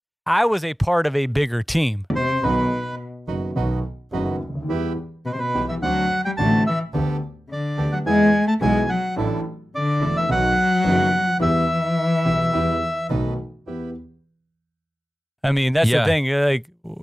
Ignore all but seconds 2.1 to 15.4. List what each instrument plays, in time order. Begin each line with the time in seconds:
2.16 cello C3, bandoneon C5
2.42 double bass B1, grand piano B1 B2 D#3 F#3 B3 F#4, bandoneon D#4 F#4 B4
2.47 cello B2
3.27 grand piano F#1 F#2 D#3 F#3 B3 F#4, double bass F#1, bandoneon D#4 F#4 B4
3.55 double bass B1, grand piano B1 B2 D#3 F#3 B3 F#4, bandoneon D#4 F#4 B4
4.12 double bass F#1, grand piano F#1 F#2 D#3 F#3 B3 F#4, bandoneon D#4 F#4 B4
4.40 double bass D2
4.49 grand piano C#2
4.55 grand piano D2
4.62 grand piano D#2
4.69 double bass E2, grand piano E2 E3 G3 B3 G4, bandoneon E4 G4 B4
5.25 cello B2, bandoneon B4
5.32 cello C3, bandoneon C5
5.39 cello B2, bandoneon B4
5.54 double bass B1, grand piano B1 B2 E3 G3 B3 G4, bandoneon E4 G4 B4
5.69 cello E3, bandoneon E5
5.82 double bass D2, grand piano D2 D3 A3 C4 F#4, cello F#3, bandoneon D4 F#4 C5 F#5
6.25 cello G3, bandoneon G5
6.37 double bass A1, grand piano A1 A2 D3 A3 C4 F#4, cello A3, bandoneon D4 F#4 C5 A5
6.67 cello E3, bandoneon E5
6.93 double bass D2, grand piano D2 D3 A3 B3 G4, bandoneon B3 G4 A4
7.50 cello D3, bandoneon D5
7.77 double bass D2, grand piano D2 D3 A3 B3 G4, bandoneon B3 G4 A4
7.92 cello F#3, bandoneon F#5
8.05 double bass E2, grand piano E2 E3 G#3 B3 G#4, cello G#3, bandoneon B3 E4 G#4 G#5
8.47 cello A3, bandoneon A5
8.61 double bass B1, grand piano B1 B2 E3 G#3 B3 G#4, cello G#3, bandoneon B3 E4 G#4 G#5
8.89 cello F#3, bandoneon F#5
9.16 double bass A1, grand piano A1 A2 E3 A3 D4 A4, bandoneon D4 E4 A4
9.75 cello D3, bandoneon D5
10.00 double bass E1, grand piano E1 E2 E3 A3 D4 A4, bandoneon D4 E4 A4
10.17 cello E3, bandoneon E5
10.28 double bass B1, grand piano B1 B2 D#3 F#3 B3 F#4, cello F#3, bandoneon D#4 F#4 B4 F#5
10.84 grand piano F#1 F#2 D#3 F#3 B3 F#4, double bass F#1, bandoneon D#4 F#4 B4
11.40 double bass E2, grand piano E2 E3 G3 B3 G4, cello E3, bandoneon E4 G4 B4 E5
12.24 double bass B1, grand piano B1 B2 E3 G3 B3 G4, bandoneon E4 G4 B4
12.52 double bass E2, grand piano E2 E3 G3 B3 G4, bandoneon E4 G4 B4
13.09 double bass B1, grand piano B1 B2 D#3 A3 B3 F#4, bandoneon D#4 A4 B4
13.67 double bass E2, grand piano E2 B3 E4 G4, bandoneon E4 G4 B4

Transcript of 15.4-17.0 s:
I mean, that's Yeah. the thing. Like